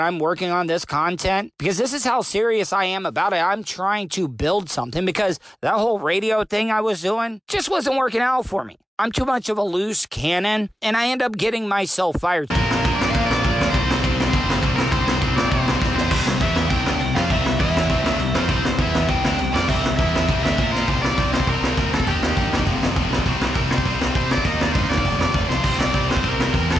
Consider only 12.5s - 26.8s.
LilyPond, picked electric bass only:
\new Staff \with { instrumentName = "Picked electric bass" } { \clef bass \time 4/4 \key c \mixolydian \tempo 4 = 202 bes,,4 bes,,8 g,8 bes,8 bes,,8 bes,,8 d,8 | c,4 c,4 g,,4 c,8 c,8 | c,4 c,8 bes,8 c8 c,8 c,8 e,8 | c,8 c,8 e,4 c,8 d,8 c,8 f,8 |
c,8 c,8 e,4 c,8 d,8 c,8 f,8 | c,8 c,8 e,4 c,8 d,8 c,8 f,8 | c,8 c,8 e,4 c,8 d,8 bes,4 | c,8 c,8 c,4 c,8 c,8 d,4 |
ees,8 ees,8 g,8 ees,8 f,,8 f,,8 f,,8 b,,8 | c,8 c,8 c,4 c,8 c,8 c4 | ees,8 ees,8 g,8 ees,8 f,,8 f,,8 f,,8 c,8 | c,8 c,8 c,4 c,8 c,8 e,4 | }